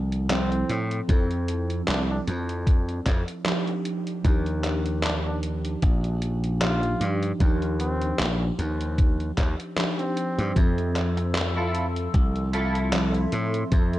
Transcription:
0.00 0.62 C2 medium
0.00 0.25 F3 medium
0.00 0.26 C4 medium
0.00 0.26 E4 medium
0.00 0.26 A4 medium
0.12 closed hi-hat medium
0.29 1.04 F3 medium
0.29 1.05 C4 medium
0.29 0.78 C4 medium
0.29 1.05 E4 medium
0.29 1.05 A4 medium
0.29 clap loud
0.29 closed hi-hat medium
0.52 closed hi-hat soft
0.69 1.00 A2 medium
0.69 closed hi-hat medium
0.91 closed hi-hat medium
1.07 1.81 F2 loud
1.07 3.41 F3 medium
1.07 3.41 C4 medium
1.07 3.42 E4 medium
1.07 3.42 A4 medium
1.07 kick loud
1.07 closed hi-hat medium
1.31 closed hi-hat soft
1.48 closed hi-hat medium
1.70 closed hi-hat medium
1.88 2.18 C2 medium
1.88 2.02 D4 medium
1.88 clap loud
1.88 closed hi-hat medium
2.10 2.21 D4 medium
2.27 2.99 F2 loud
2.27 closed hi-hat medium
2.49 closed hi-hat medium
2.67 kick loud
2.67 closed hi-hat medium
2.89 closed hi-hat soft
3.06 3.22 F2 medium
3.06 kick medium
3.06 clap medium
3.06 closed hi-hat medium
3.28 closed hi-hat medium
3.45 4.20 F3 medium
3.45 4.20 D4 medium
3.45 4.21 D#4 medium
3.45 4.21 G4 medium
3.45 clap loud
3.45 closed hi-hat medium
3.67 closed hi-hat soft
3.85 closed hi-hat medium
4.07 closed hi-hat medium
4.23 5.75 D#2 loud
4.23 6.57 F3 medium
4.23 6.57 D4 medium
4.23 6.58 D#4 medium
4.23 6.58 G4 medium
4.23 kick loud
4.23 closed hi-hat medium
4.46 closed hi-hat soft
4.64 clap medium
4.64 closed hi-hat medium
4.86 closed hi-hat medium
5.03 5.18 D4 medium
5.03 clap loud
5.03 closed hi-hat medium
5.26 5.37 D4 medium
5.43 closed hi-hat medium
5.65 closed hi-hat medium
5.82 6.94 A#1 medium
5.82 kick loud
5.82 closed hi-hat medium
6.04 closed hi-hat soft
6.22 closed hi-hat medium
6.44 closed hi-hat medium
6.61 7.36 F3 medium
6.61 7.36 D4 medium
6.61 7.36 D#4 medium
6.61 7.10 F4 medium
6.61 7.37 G4 medium
6.61 clap loud
6.61 closed hi-hat medium
6.83 closed hi-hat soft
7.01 7.31 G2 medium
7.01 closed hi-hat medium
7.23 closed hi-hat medium
7.39 8.12 D#2 loud
7.39 9.72 F3 medium
7.39 9.73 D4 medium
7.39 9.73 D#4 medium
7.39 9.74 G4 medium
7.39 kick loud
7.39 closed hi-hat medium
7.62 closed hi-hat soft
7.80 8.28 C4 medium
7.80 closed hi-hat medium
8.02 closed hi-hat medium
8.19 8.50 A#1 loud
8.19 clap loud
8.19 closed hi-hat medium
8.59 9.30 D#2 loud
8.59 closed hi-hat medium
8.81 closed hi-hat medium
8.98 kick loud
8.98 closed hi-hat medium
9.20 closed hi-hat soft
9.38 9.54 D#2 medium
9.38 kick medium
9.38 clap medium
9.38 closed hi-hat medium
9.60 closed hi-hat medium
9.77 10.52 F3 medium
9.77 10.52 D4 medium
9.77 10.52 D#4 medium
9.77 10.52 G4 medium
9.77 clap loud
9.77 closed hi-hat medium
9.99 10.56 C4 medium
9.99 closed hi-hat soft
10.17 closed hi-hat medium
10.38 10.52 G2 medium
10.38 closed hi-hat soft
10.55 12.07 F2 loud
10.55 12.88 F3 medium
10.55 12.89 C4 medium
10.55 13.98 A4 medium
10.55 12.90 A4 medium
10.55 12.89 E5 medium
10.55 13.98 C6 medium
10.55 13.69 E6 medium
10.55 kick loud
10.55 closed hi-hat medium
10.78 closed hi-hat soft
10.96 muted clean electric guitar stroke loud
10.96 clap medium
10.96 closed hi-hat medium
11.17 muted clean electric guitar stroke medium
11.17 closed hi-hat soft
11.35 muted clean electric guitar stroke soft
11.35 clap loud
11.35 closed hi-hat medium
11.56 11.85 E4 medium
11.56 11.86 F4 medium
11.56 11.86 A4 medium
11.75 closed hi-hat medium
11.96 closed hi-hat medium
12.14 13.25 C2 medium
12.14 muted clean electric guitar stroke soft
12.14 kick loud
12.14 closed hi-hat medium
12.36 closed hi-hat soft
12.53 13.33 E4 loud
12.53 13.33 F4 medium
12.53 13.33 A4 loud
12.53 closed hi-hat medium
12.75 closed hi-hat soft
12.93 13.68 F3 medium
12.93 13.68 C4 medium
12.93 13.68 A4 medium
12.93 13.68 E5 medium
12.93 clap loud
12.93 closed hi-hat medium
13.14 closed hi-hat soft
13.32 13.63 A2 medium
13.32 closed hi-hat medium
13.54 closed hi-hat medium
13.70 13.98 F2 loud
13.70 13.98 F3 medium
13.70 13.98 C4 medium
13.70 13.98 A4 medium
13.70 13.98 E5 medium
13.70 kick loud
13.70 closed hi-hat medium
13.93 closed hi-hat soft

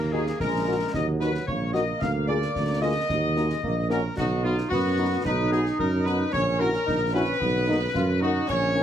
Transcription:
0.00 0.31 D#2 medium
0.00 0.37 A#3 medium
0.00 0.11 A#4 medium
0.12 0.23 D#4 medium
0.12 0.23 F#4 medium
0.12 0.39 G#4 medium
0.12 0.25 G#4 medium
0.12 0.23 A#4 medium
0.27 snare soft
0.40 0.85 A#1 medium
0.40 0.90 G#3 medium
0.40 0.90 A#4 medium
0.40 concert bass drum medium
0.40 snare medium
0.66 0.76 D#4 medium
0.66 0.76 F#4 medium
0.66 0.76 A#4 medium
0.93 1.39 D#2 medium
0.93 1.44 F#3 medium
0.93 1.05 D#5 medium
0.93 1.06 D#5 medium
0.93 concert bass drum medium
0.93 snare medium
1.20 1.30 D#4 medium
1.20 1.30 F#4 medium
1.20 1.30 A#4 medium
1.20 1.45 B4 medium
1.20 1.33 B4 medium
1.20 snare soft
1.35 snare soft
1.47 1.93 A#1 medium
1.47 2.00 A#3 medium
1.47 1.72 C#5 medium
1.47 1.73 C#5 medium
1.47 concert bass drum medium
1.73 1.84 D#4 medium
1.73 1.84 F#4 medium
1.73 1.84 A#4 medium
1.73 1.99 D#5 medium
1.73 2.00 D#5 medium
1.73 snare medium
2.00 2.46 D2 medium
2.00 3.05 A#3 medium
2.00 2.13 F5 medium
2.00 2.28 F5 loud
2.00 concert bass drum medium
2.00 snare medium
2.28 2.38 A#3 medium
2.28 2.38 F4 medium
2.28 2.38 G#4 medium
2.28 2.78 D5 medium
2.42 snare medium
2.55 2.96 D2 medium
2.55 concert bass drum medium
2.55 snare medium
2.82 2.92 A#3 medium
2.82 2.91 F4 medium
2.82 2.92 G#4 medium
2.82 3.86 D#5 loud
2.82 3.86 D#5 medium
3.09 3.54 D#2 medium
3.09 3.37 F#3 medium
3.09 concert bass drum medium
3.09 snare medium
3.36 3.63 G#3 medium
3.36 3.46 A#3 medium
3.36 3.46 D#4 medium
3.36 3.46 F#4 medium
3.36 snare medium
3.50 snare medium
3.63 4.08 A#1 medium
3.63 3.75 A#3 medium
3.63 concert bass drum medium
3.90 4.00 A#3 medium
3.90 4.02 C#4 medium
3.90 4.00 D#4 medium
3.90 4.00 F#4 medium
3.90 4.02 A#4 medium
3.90 4.17 A#4 medium
3.90 snare medium
4.16 4.62 B1 medium
4.16 4.68 D#4 medium
4.16 4.29 F#4 medium
4.16 4.42 F#4 loud
4.16 concert bass drum medium
4.16 snare medium
4.16 crash soft
4.43 4.53 B3 medium
4.43 4.53 D#4 medium
4.43 4.70 F4 loud
4.43 4.56 F4 medium
4.43 4.53 F#4 medium
4.58 snare medium
4.69 5.16 F#2 medium
4.69 5.21 B3 medium
4.69 5.20 F#4 loud
4.69 5.21 F#4 loud
4.69 concert bass drum medium
4.69 snare medium
4.98 5.08 B3 medium
4.98 5.08 D#4 medium
4.98 5.08 F#4 medium
5.24 5.70 B1 medium
5.24 6.29 D#4 loud
5.24 5.50 B4 loud
5.24 5.52 B4 loud
5.24 concert bass drum medium
5.24 snare medium
5.51 5.62 B3 medium
5.51 5.62 D#4 medium
5.51 5.62 F#4 medium
5.51 5.63 G#4 loud
5.51 5.77 G#4 medium
5.51 snare medium
5.66 snare medium
5.78 6.24 F#2 medium
5.78 5.90 A#4 medium
5.78 6.04 A#4 medium
5.78 concert bass drum medium
6.04 6.16 B3 medium
6.04 6.16 D#4 medium
6.04 6.16 F#4 medium
6.04 6.17 B4 loud
6.04 6.33 B4 medium
6.04 snare medium
6.32 6.78 A#1 medium
6.32 6.86 C#4 medium
6.32 6.58 C#5 loud
6.32 6.45 C#5 loud
6.32 concert bass drum medium
6.32 snare medium
6.59 6.70 C#4 medium
6.59 6.70 E4 medium
6.59 6.70 F#4 medium
6.59 7.09 A#4 loud
6.59 7.14 A#4 loud
6.74 snare medium
6.86 7.32 A#1 medium
6.86 6.98 D#4 medium
6.86 concert bass drum medium
6.86 snare medium
7.13 7.38 C#4 medium
7.13 7.24 C#4 medium
7.13 7.24 E4 medium
7.13 7.24 F#4 medium
7.13 8.21 B4 loud
7.13 8.18 B4 loud
7.39 7.86 B1 loud
7.39 7.67 B3 medium
7.39 concert bass drum medium
7.39 snare medium
7.67 7.77 A#3 medium
7.67 7.77 D#4 medium
7.67 7.80 D#4 medium
7.67 7.77 F#4 medium
7.94 8.39 F#2 loud
7.94 8.06 F4 loud
7.94 concert bass drum medium
7.94 snare medium
8.21 8.31 A#3 medium
8.21 8.46 D#4 medium
8.21 8.31 D#4 medium
8.21 8.48 F#4 medium
8.21 8.31 F#4 medium
8.21 8.47 F#4 loud
8.47 8.83 A#1 medium
8.47 8.83 C#4 loud
8.47 8.83 C#5 loud
8.47 concert bass drum medium
8.47 snare medium
8.47 crash medium
8.76 8.83 A#3 medium
8.76 8.83 C#4 medium
8.76 8.83 D#4 medium

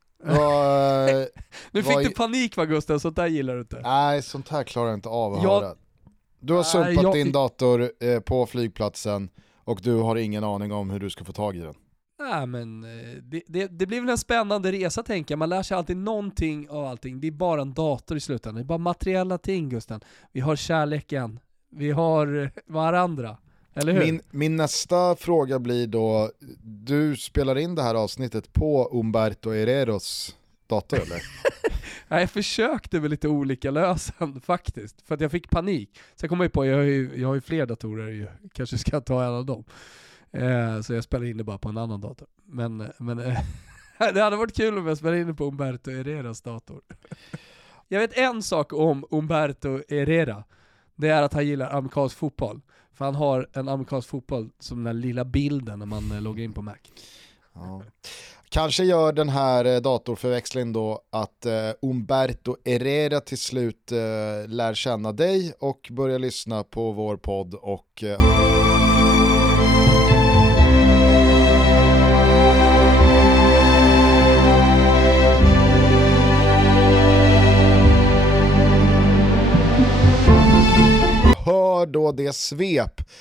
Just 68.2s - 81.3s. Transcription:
68.20 70.55 A1 medium
68.20 70.60 A1 medium
68.20 70.55 A2 medium
68.20 68.32 A3 medium
68.20 70.41 A3 soft
68.20 70.55 A3 soft
68.20 70.41 C4 medium
68.20 70.55 C4 soft
68.20 70.55 E4 medium
68.20 70.55 C5 medium
68.20 69.59 D6 medium
68.42 68.56 E4 medium
68.66 68.80 A4 medium
68.90 69.04 C4 medium
69.14 69.28 E4 medium
69.38 69.53 A3 medium
69.61 69.76 A4 medium
69.61 70.10 C6 medium
69.86 70.00 E4 medium
69.86 taiko low-mid medium
70.10 70.25 E4 medium
70.10 70.59 A5 medium
70.10 taiko low-mid medium
70.35 70.49 A4 medium
70.35 taiko low medium
70.58 75.43 C2 medium
70.58 75.39 C2 medium
70.58 70.74 C3 medium
70.58 75.39 C3 medium
70.58 75.39 G3 medium
70.58 76.35 C4 medium
70.58 75.39 C4 medium
70.58 75.39 E4 medium
70.58 75.39 C5 medium
70.58 72.04 E5 medium
70.58 taiko medium
70.82 70.97 G3 medium
71.06 71.21 C4 medium
71.30 71.45 E3 medium
71.55 71.70 G3 medium
71.78 71.93 C3 medium
72.04 72.18 C4 medium
72.04 73.02 G5 loud
72.28 72.43 G3 medium
72.52 72.67 G3 medium
72.76 72.91 C4 medium
72.99 73.14 C3 medium
72.99 74.44 A5 loud
72.99 taiko medium
73.24 73.39 G3 medium
73.72 73.87 E3 medium
73.97 74.12 G3 medium
74.20 74.35 C3 medium
74.45 74.60 C4 medium
74.45 74.95 G5 medium
74.69 74.84 G3 medium
74.94 75.08 G3 medium
74.94 75.43 E5 medium
75.41 80.26 G1 medium
75.41 80.03 G1 medium
75.41 80.03 G2 medium
75.41 75.56 G3 medium
75.41 80.02 G3 medium
75.41 79.98 G3 medium
75.41 80.02 D4 medium
75.41 80.06 G4 medium
75.41 80.06 B4 medium
75.41 76.38 D5 medium
75.41 taiko medium
75.41 riser medium
75.66 75.81 D4 medium
75.90 76.05 G4 medium
76.15 76.29 B3 medium
76.39 80.02 B3 medium
76.39 76.53 D4 medium
76.39 76.88 G5 medium
76.63 76.78 G3 medium
76.87 77.02 G4 medium
76.87 77.85 E5 medium
77.12 77.27 D4 medium
77.36 77.51 D4 medium
77.60 77.75 G4 soft
77.85 77.99 G3 medium
77.85 80.03 D5 medium
77.85 taiko medium
78.09 78.24 D4 medium
78.33 78.48 G4 medium
78.57 78.72 B3 medium
78.81 78.96 D4 medium
79.05 79.20 G3 medium
79.30 79.44 G4 medium
79.54 79.69 D4 medium
79.54 taiko mid medium
79.78 79.93 D4 medium
79.78 taiko high medium
80.03 80.17 G4 medium
80.03 taiko low medium
80.26 81.33 D1 medium
80.26 80.35 D2 medium
80.26 80.42 D3 medium
80.26 80.44 F3 medium
80.26 80.43 A3 medium
80.26 81.20 A3 medium
80.26 80.35 A3 medium
80.26 80.35 F4 medium
80.26 81.19 A4 medium
80.26 81.19 A5 medium
80.26 taiko medium
80.26 impact medium
80.51 80.60 D2 medium
80.51 80.66 F3 medium
80.51 80.60 A3 soft
80.51 80.60 F4 medium
80.75 80.83 D2 medium
80.75 80.84 A3 medium
80.75 80.90 A3 medium
80.75 80.84 F4 soft
80.99 81.07 D2 medium
80.99 81.08 A3 medium
80.99 81.14 D4 medium
80.99 81.09 F4 medium
81.23 81.31 D2 medium
81.23 81.33 D3 medium
81.23 81.33 A3 soft
81.23 81.33 B3 medium
81.23 81.33 F4 soft
81.23 81.33 G4 medium
81.23 81.33 B4 medium
81.23 81.33 B5 medium
81.23 taiko medium

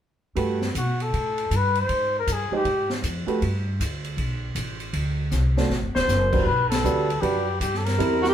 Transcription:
0.35 0.73 G2 medium
0.35 0.58 A3 soft
0.35 0.58 F#4 soft
0.35 0.58 G4 soft
0.35 0.58 B4 medium
0.35 kick soft
0.35 ride soft
0.62 snare soft
0.75 1.12 B2 medium
0.75 1.03 F#4 medium
0.75 kick soft
0.75 hi-hat pedal medium
0.75 ride soft
1.00 1.57 A4 medium
1.00 ride soft
1.13 1.50 A2 medium
1.13 kick soft
1.13 ride soft
1.38 ride soft
1.51 1.88 G2 medium
1.51 kick soft
1.51 hi-hat pedal soft
1.51 ride soft
1.56 1.81 B4 medium
1.75 ride soft
1.80 2.16 C5 medium
1.89 2.26 G#2 medium
1.89 kick soft
1.89 ride soft
2.19 2.34 A#4 medium
2.27 2.50 G2 medium
2.27 kick soft
2.27 hi-hat pedal medium
2.27 ride soft
2.32 2.54 G#4 medium
2.51 2.64 G#3 medium
2.51 2.64 D#4 soft
2.51 2.64 G4 soft
2.51 2.65 C5 medium
2.51 muted upright bass stroke soft
2.56 2.89 G4 medium
2.64 3.02 G#2 medium
2.64 kick soft
2.64 ride soft
2.90 snare soft
3.03 3.26 F2 medium
3.03 kick soft
3.03 hi-hat pedal soft
3.03 ride medium
3.27 3.40 A3 medium
3.27 3.40 F#4 soft
3.27 3.40 G4 soft
3.27 3.40 B4 medium
3.27 muted upright bass stroke soft
3.27 ride soft
3.42 3.79 G2 medium
3.42 kick soft
3.42 ride soft
3.80 4.17 D2 medium
3.80 kick soft
3.80 hi-hat pedal medium
3.80 ride medium
4.04 ride soft
4.17 4.54 B1 medium
4.17 kick soft
4.17 ride soft
4.55 4.92 A1 medium
4.55 kick soft
4.55 hi-hat pedal soft
4.55 ride medium
4.80 ride soft
4.93 5.31 D2 medium
4.93 kick soft
4.93 ride soft
5.32 5.69 C2 medium
5.32 snare soft
5.32 hi-hat pedal medium
5.57 5.69 A3 soft
5.57 5.69 D4 soft
5.57 5.69 F#4 soft
5.57 5.69 C5 medium
5.57 snare medium
5.69 5.84 A1 medium
5.69 snare soft
5.83 5.95 F#1 soft
5.95 6.07 D1 medium
5.95 6.47 C5 medium
5.95 snare medium
6.08 6.45 F#1 medium
6.08 snare soft
6.08 hi-hat pedal medium
6.32 6.45 G3 soft
6.32 6.45 D4 soft
6.32 6.45 F#4 soft
6.32 6.45 B4 medium
6.32 kick medium
6.32 crash medium
6.45 6.83 B1 medium
6.45 6.68 B4 medium
6.45 kick soft
6.69 7.22 A4 medium
6.69 snare medium
6.69 ride medium
6.84 7.21 D2 medium
6.84 7.06 G3 medium
6.84 7.06 D4 medium
6.84 7.06 F#4 medium
6.84 7.07 B4 medium
6.84 hi-hat pedal medium
7.10 ride soft
7.21 7.59 F#2 medium
7.21 7.44 G3 soft
7.21 7.44 D4 soft
7.21 7.44 F#4 soft
7.21 7.60 G4 medium
7.21 7.44 B4 medium
7.21 kick soft
7.21 ride soft
7.60 7.98 G2 medium
7.60 7.79 G4 medium
7.60 kick soft
7.60 hi-hat pedal soft
7.60 ride medium
7.74 7.86 A4 medium
7.74 snare soft
7.85 8.34 A#4 medium
7.85 snare soft
7.85 ride soft
7.98 8.34 E2 medium
7.98 8.34 G3 medium
7.98 8.34 C4 soft
7.98 8.34 E4 medium
7.98 8.34 A#4 medium
7.98 kick soft
7.98 ride medium
8.22 8.28 F#4 medium
8.22 snare soft
8.29 8.34 G4 medium

